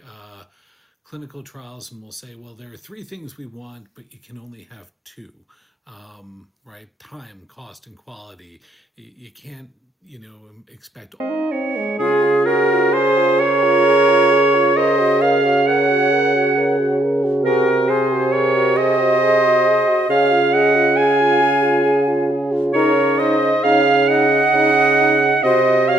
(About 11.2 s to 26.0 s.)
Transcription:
11.20 11.31 C4 medium
11.20 11.53 D#5 medium
11.30 11.54 D#4 medium
11.51 11.78 C4 medium
11.51 11.98 C#5 medium
11.76 11.99 G#3 medium
11.99 17.46 C#3 medium
11.99 12.43 F4 medium
11.99 12.42 G#4 medium
11.99 12.48 G#4 medium
11.99 12.26 G#4 medium
12.25 12.49 F4 medium
12.46 12.94 F#4 medium
12.46 12.73 G#4 medium
12.46 12.95 A#4 medium
12.71 12.93 F4 medium
12.93 13.41 G#4 medium
12.93 13.19 G#4 medium
12.93 13.41 C5 medium
13.18 13.42 F4 medium
13.39 13.65 G#4 soft
13.39 14.75 A#4 medium
13.39 14.78 C#5 medium
13.39 14.78 C#5 loud
13.63 13.85 F4 medium
13.86 14.10 G#4 medium
14.09 14.33 F4 medium
14.32 14.56 G#4 medium
14.54 14.76 F4 medium
14.76 15.01 A#4 medium
14.76 15.23 C5 medium
14.76 15.23 D#5 medium
15.00 15.24 F#4 medium
15.21 15.46 A#4 medium
15.21 15.65 C#5 medium
15.21 15.66 F5 medium
15.21 15.69 F5 medium
15.44 15.67 F#4 medium
15.66 15.91 A#4 soft
15.66 16.97 C#5 medium
15.66 17.00 F#5 loud
15.66 16.98 F#5 medium
15.89 16.14 F#4 soft
16.12 16.36 A#4 soft
16.34 16.56 F#4 medium
16.57 16.80 A#4 medium
16.79 17.04 F#4 medium
17.02 17.25 A#4 medium
17.24 17.45 F#4 soft
17.44 19.83 C3 medium
17.44 17.85 F#4 medium
17.44 17.70 G#4 medium
17.44 17.90 A#4 medium
17.44 17.92 A#4 medium
17.68 17.91 F#4 medium
17.89 18.34 G#4 medium
17.89 18.14 G#4 soft
17.89 18.33 C5 medium
17.89 18.34 C5 medium
18.12 18.33 F#4 medium
18.32 18.57 G#4 soft
18.32 18.78 A#4 medium
18.32 18.78 C#5 medium
18.32 18.79 C#5 medium
18.56 18.80 F#4 medium
18.76 19.01 G#4 soft
18.76 20.08 C5 medium
18.76 20.09 D#5 loud
18.76 20.10 D#5 medium
19.00 19.21 F#4 soft
19.22 19.46 G#4 medium
19.45 19.68 F#4 soft
19.67 19.90 G#4 soft
19.88 20.09 F#4 medium
20.09 22.70 C#3 medium
20.09 20.34 G#4 medium
20.09 20.54 C#5 medium
20.09 20.55 F5 medium
20.32 20.56 F4 medium
20.53 20.77 G#4 medium
20.53 20.99 D#5 medium
20.53 20.98 F#5 medium
20.53 20.99 F#5 medium
20.76 20.97 F4 medium
20.97 21.22 G#4 medium
20.97 22.29 F5 medium
20.97 22.29 G#5 loud
20.97 22.30 G#5 medium
21.21 21.43 F4 medium
21.42 21.65 G#4 soft
21.63 21.85 F4 medium
21.85 22.09 G#4 medium
22.08 22.32 F4 soft
22.31 22.54 G#4 medium
22.53 22.74 F4 medium
22.73 23.53 C#3 medium
22.73 22.91 D#4 medium
22.73 23.21 A#4 medium
22.73 23.20 C#5 medium
22.73 23.21 C#5 medium
23.18 23.36 D#4 medium
23.18 23.65 C5 medium
23.18 23.65 D#5 medium
23.18 23.63 D#5 medium
23.63 24.43 C#3 medium
23.63 23.81 D#4 medium
23.63 24.08 C#5 medium
23.63 24.10 F5 medium
23.63 24.10 F5 loud
24.08 24.26 D#4 soft
24.08 25.41 D#5 loud
24.08 25.45 F#5 loud
24.08 25.43 F#5 medium
24.53 25.33 C#3 medium
24.53 24.70 D#4 medium
24.99 25.15 D#4 medium
25.43 25.98 C3 medium
25.43 25.61 F#4 medium
25.43 25.91 C5 medium
25.43 25.90 D#5 medium
25.88 25.98 F#4 medium
25.88 25.98 C#5 medium
25.88 25.98 F5 medium

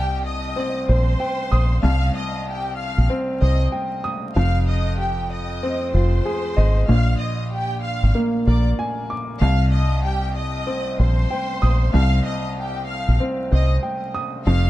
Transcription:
0.00 0.53 C2 loud
0.00 1.81 C2 loud
0.00 0.22 G4 medium
0.00 0.22 G5 loud
0.26 0.85 D#5 medium
0.26 0.85 D#6 medium
0.56 3.08 C4 medium
0.89 1.14 A#1 medium
0.89 1.80 C5 medium
0.89 3.40 C5 medium
0.89 1.80 C6 medium
1.20 3.71 G5 loud
1.52 1.77 A#1 medium
1.52 4.03 D#6 loud
1.83 4.36 C2 loud
1.83 2.09 C2 loud
1.83 2.12 F5 loud
1.83 2.12 F6 medium
2.16 2.44 D#5 medium
2.16 2.44 D#6 medium
2.48 2.76 G4 medium
2.48 2.76 G5 medium
2.76 3.05 F5 medium
2.76 3.06 F6 medium
2.98 3.08 A#1 medium
3.10 4.36 C4 loud
3.41 3.67 C2 medium
3.41 4.36 C5 medium
3.41 3.59 D#5 medium
3.41 3.60 D#6 medium
3.72 4.36 G5 medium
4.04 4.36 D#6 loud
4.36 5.59 F1 loud
4.36 6.89 F2 loud
4.36 4.65 F5 loud
4.36 4.65 F6 medium
4.68 4.96 D#5 medium
4.68 4.97 D#6 medium
4.98 5.27 G4 medium
4.98 5.27 G5 loud
5.31 5.90 D#5 medium
5.31 5.91 D#6 medium
5.63 6.89 C4 loud
5.92 6.20 F1 medium
5.92 6.89 F4 medium
5.92 6.84 C5 medium
5.92 6.84 C6 medium
6.26 6.89 G#4 medium
6.57 6.83 G#1 medium
6.57 6.88 D#5 loud
6.88 9.41 A#1 medium
6.88 7.14 A#1 loud
6.88 7.17 F5 loud
6.88 7.17 F6 medium
7.18 7.48 D#5 medium
7.18 7.48 D#6 medium
7.52 7.81 G4 medium
7.52 7.80 G5 medium
7.82 8.11 F5 medium
7.82 8.12 F6 medium
8.03 8.13 G#1 medium
8.15 9.41 A#3 medium
8.47 8.72 A#1 medium
8.47 9.42 A#4 medium
8.47 8.64 D5 medium
8.47 8.65 D6 medium
8.79 9.42 G#5 loud
9.10 9.41 D6 medium
9.41 11.92 C2 loud
9.41 10.64 C2 loud
9.41 9.69 F5 loud
9.41 9.70 F6 medium
9.72 10.01 D#5 medium
9.72 10.01 D#6 medium
10.04 10.33 G4 medium
10.04 10.32 G5 loud
10.36 10.96 D#5 medium
10.36 10.96 D#6 medium
10.67 13.19 C4 medium
10.99 11.25 A#1 medium
10.99 11.90 C5 medium
10.99 13.50 C5 medium
10.99 11.91 C6 medium
11.31 13.81 G5 medium
11.62 11.88 A#1 medium
11.62 14.13 D#6 loud
11.93 14.46 C2 loud
11.93 12.20 C2 loud
11.93 12.22 F5 loud
11.93 12.23 F6 medium
12.27 12.54 D#5 medium
12.27 12.55 D#6 medium
12.59 12.87 G4 medium
12.59 12.86 G5 medium
12.86 13.16 F5 medium
12.86 13.16 F6 medium
13.08 13.18 A#1 medium
13.20 14.47 C4 medium
13.52 13.78 C2 medium
13.52 14.47 C5 medium
13.52 13.70 D#5 medium
13.52 13.70 D#6 medium
13.83 14.46 G5 medium
14.14 14.46 D#6 loud
14.47 14.70 F1 loud
14.47 14.70 F2 loud
14.47 14.70 F5 loud
14.47 14.70 F6 medium

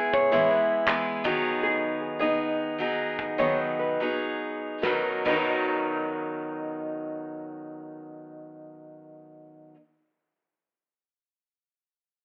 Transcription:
0.00 0.32 G#3 medium
0.00 0.31 B3 medium
0.00 0.31 E4 medium
0.00 0.30 G#4 medium
0.13 0.51 C#5 medium
0.13 kick medium
0.32 0.88 E3 medium
0.32 0.85 G#3 medium
0.32 0.87 B3 medium
0.32 0.87 E4 medium
0.32 0.87 G#4 medium
0.51 0.68 B4 medium
0.87 1.24 G#3 medium
0.87 1.24 B3 medium
0.87 1.25 E4 medium
0.87 1.25 G#4 medium
0.87 clap medium
1.24 3.40 D#3 medium
1.24 2.22 F#3 medium
1.24 2.22 B3 medium
1.24 2.20 D#4 medium
1.24 2.18 G#4 medium
1.24 kick medium
1.63 1.99 G#4 medium
2.19 2.79 B3 soft
2.19 2.79 D#4 soft
2.19 2.78 G#4 soft
2.19 2.75 D#5 medium
2.78 3.38 F#3 medium
2.78 3.38 B3 medium
2.78 3.38 D#4 medium
2.78 3.37 G#4 medium
3.19 kick medium
3.38 4.01 D#3 medium
3.38 3.99 F#3 medium
3.38 4.00 B3 medium
3.38 4.00 D#4 medium
3.38 4.00 G#4 medium
3.38 3.58 C#5 medium
3.79 4.18 B4 medium
4.00 4.84 F#3 soft
4.00 4.86 B3 medium
4.00 4.87 D#4 medium
4.00 4.85 G#4 medium
4.82 5.25 B2 medium
4.82 5.26 D#3 medium
4.82 5.28 F#3 medium
4.82 5.28 C#4 medium
4.82 5.07 B4 medium
4.82 kick medium
4.82 snare medium
4.87 5.30 D#4 medium
4.87 5.28 A#4 medium
5.25 9.74 B2 medium
5.25 9.74 D#3 medium
5.25 9.75 F#3 medium
5.25 7.35 B4 medium
5.25 kick medium
5.25 crash medium
5.29 9.76 C#4 medium
5.29 9.76 D#4 medium
5.29 9.77 A#4 medium

